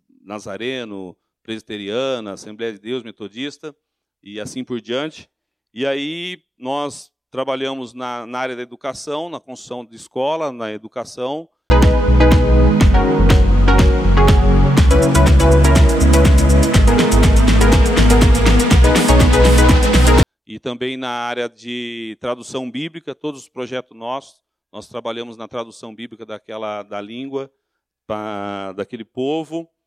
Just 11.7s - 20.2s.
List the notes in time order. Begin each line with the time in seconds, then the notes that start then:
Already playing: B1 D#3 G#3 B3, riser
11.71 D#4 G#4 B4
11.82 kick, snare
12.07 B1
12.20 D#4 G#4 B4
12.32 kick, snare
12.81 F#1 C#3 F#3 A#3, kick, snare
12.94 C#4 F#4 A#4
13.18 F#1
13.30 kick, snare
13.68 C#4 F#4 A#4
13.79 kick, snare
14.04 F#1
14.17 C#4 F#4 G#4
14.28 kick, snare
14.78 C#2 G#3 B3 E4 D#5, kick, snare, shaker
14.90 C#4 E4 B4, closed hi-hat, shaker
15.03 shaker
15.15 C#2 C#4 E4 B4, closed hi-hat, shaker
15.27 kick, snare, shaker
15.39 C#4 E4 B4, closed hi-hat, shaker
15.51 shaker
15.64 C#4 E4 A#4, closed hi-hat, shaker
15.76 kick, snare, shaker
15.89 closed hi-hat, shaker
16.01 C#2, shaker
16.13 C#4 E4 B4, closed hi-hat, shaker
16.25 kick, snare, shaker
16.38 closed hi-hat, shaker
16.50 shaker
16.63 closed hi-hat, shaker
16.74 G#1 A#4, kick, snare, shaker
16.87 B3 G#4 A#4, closed hi-hat, shaker
16.99 snare, shaker
17.12 G#1, closed hi-hat, shaker
17.23 kick, snare, shaker
17.37 closed hi-hat, shaker
17.48 snare, shaker
17.61 B3 G#4 A#4, closed hi-hat, shaker
17.72 kick, snare, shaker
17.86 closed hi-hat, shaker
17.97 G#1, snare, shaker
18.10 B3 G#4 A#4, closed hi-hat, shaker
18.22 kick, snare, shaker
18.35 closed hi-hat, shaker
18.46 snare, shaker
18.60 closed hi-hat, shaker
18.71 B1 D#3, kick, snare, shaker
18.84 D#4 G#4 B4, closed hi-hat, shaker
18.96 snare, open hi-hat, shaker
19.08 B1 D#4 G#4 C#5, closed hi-hat, shaker
19.20 kick, snare, shaker
19.33 D#4 G#4 B4, closed hi-hat, shaker
19.45 snare, open hi-hat, shaker
19.58 D#4 G#4 B4, closed hi-hat, shaker
19.69 kick, snare, shaker
19.83 closed hi-hat, shaker
19.94 B1, snare, open hi-hat, shaker
20.07 D#4 G#4 A#4, closed hi-hat, shaker
20.18 kick, snare, shaker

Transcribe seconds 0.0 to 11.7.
nazareno, presbiteriana, Assembleia de Deus, metodista e assim por diante. E aí nós trabalhamos na, na área da educação, na construção de escola, na educação,